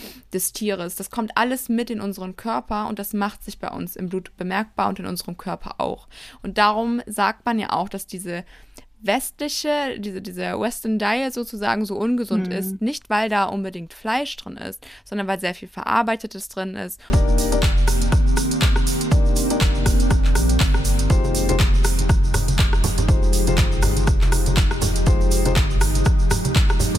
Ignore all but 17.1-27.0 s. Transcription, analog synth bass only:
X:1
M:4/4
L:1/8
Q:"Swing 16ths" 1/4=121
K:Fdor
V:1 name="Analog synth bass" clef=bass
E,,,2 F,,,2 z4 | z2 F,,,3 B,,, G,,,2 | F,,,4- F,,, F,,,2 F,,,- | F,,,2 G,,,2 F,,,3 F,,,- |
F,,,2 G,,,2 z4 |]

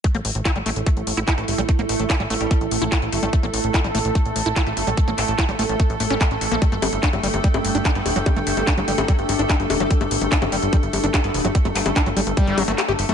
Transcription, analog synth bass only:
X:1
M:4/4
L:1/16
Q:1/4=146
K:none
V:1 name="Analog synth bass" clef=bass
z A,,, A,,, A,,, z A,,, A,,, A,,, z A,,, A,,, A,,, z A,,, G,,, A,,, | z A,,, A,,, A,,, z A,,, A,,, A,,, z A,,, A,,, A,,, z A,,, G,,, A,,, | z A,,, A,,, A,,, z A,,, A,,, A,,, z A,,, A,,, A,,, z A,,, G,,, A,,, | z A,,, A,,, A,,, z A,,, A,,, A,,, z A,,, A,,, A,,, z A,,, A,,, _B,,, |
z G,,, G,,, G,,, z G,,, G,,, G,,, z G,,, G,,, G,,, z G,,, D,,, G,,, | z G,,, G,,, G,,, z G,,, G,,, G,,, z G,,, G,,, G,,, z G,,, D,,, G,,, | z G,,, G,,, G,,, z G,,, G,,, G,,, z G,,, G,,, G,,, z G,,, D,,, G,,, | z G,,, G,,, G,,, z G,,, G,,, G,,, z G,,, G,,, G,,, z G,,, G,,, G,, |]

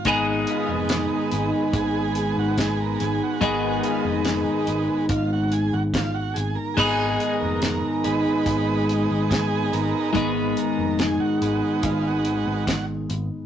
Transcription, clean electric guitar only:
X:1
M:4/4
L:1/8
Q:1/4=71
K:G#dor
V:1 name="Clean electric guitar"
[G,,D,G,B,DG]8 | [G,,D,G,B,DG]8 | [G,,D,G,B,DG]8 | [G,,D,G,B,DG]8 |]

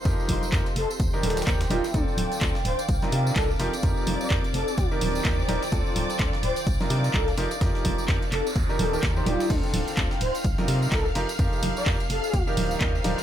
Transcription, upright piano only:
X:1
M:4/4
L:1/16
Q:"Swing 16ths" 1/4=127
K:Fmix
V:1 name="Upright piano"
[F,EFGB]4 [F,EFGB] z4 [E,DEGB]3 [E,DEGB] z [D,DEGB] z | [D,CDFA]4 [D,CDFA] z4 [C,DEFB]3 [DEFB] z [F,EFGB] z | [F,EFGB]4 [F,EFGB] z4 [E,DEGB]3 [E,DEGB] z [D,DEGB] z | [D,CDFA]4 [D,CDFA] z4 [C,DEFB]3 [DEFB] z [F,EFGB] z |
[F,EFGB]4 [F,EFGB] z4 [E,DEGB]2 [E,DEGB]2 [E,DEGc] [D,DEGd]2 | [D,CDFA]4 [D,CDFA] z4 [C,DEFB]3 [DEFB] z [F,EFGB] z | [F,EFGB]4 [F,EFGB] z4 [E,DEGB]3 [E,DEGB] z [D,DEGB] z |]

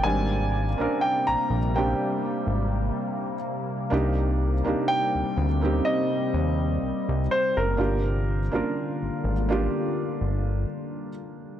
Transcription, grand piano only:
X:1
M:4/4
L:1/16
Q:"Swing 16ths" 1/4=62
K:Cm
V:1 name="Grand piano"
a4 g b2 g6- g z2 | z4 g4 e6 c B- | B12 z4 |]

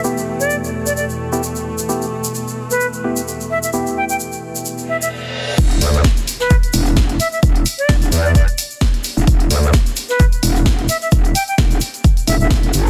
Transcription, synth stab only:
X:1
M:4/4
L:1/16
Q:"Swing 16ths" 1/4=130
K:Em
V:1 name="Synth stab"
[B,EG]8- [B,EG]3 [B,EG] z4 | [B,EG] z8 z [B,EG] z4 z | [B,EG]8- [B,EG]3 z4 z | z16 |
z16 | z16 | z16 |]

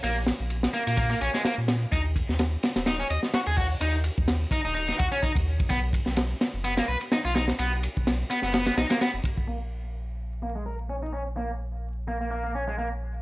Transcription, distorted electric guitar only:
X:1
M:4/4
L:1/16
Q:"Swing 16ths" 1/4=127
K:Cblyd
V:1 name="Distorted electric guitar"
B, z4 z B, B, B, B, D A, B, z3 | E z6 z E D e z G A G z | E z4 z E E E E G D E z3 | =B, z6 z B, ^A, =B z ^D F D z |
=B, z4 z B, B, B, B, ^D ^A, B, z3 | B, z6 z B, A, B z D E D z | B, z4 z B, B, B, B, D A, B, z3 |]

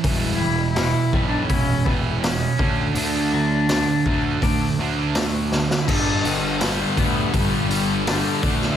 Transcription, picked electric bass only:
X:1
M:4/4
L:1/8
Q:1/4=82
K:Glyd
V:1 name="Picked electric bass" clef=bass
E,,,3 B,,, E,,, E,,,2 D,, | D,,3 D,, D,, D,,3 | G,,, G,,,2 D,, G,,,3 D,, |]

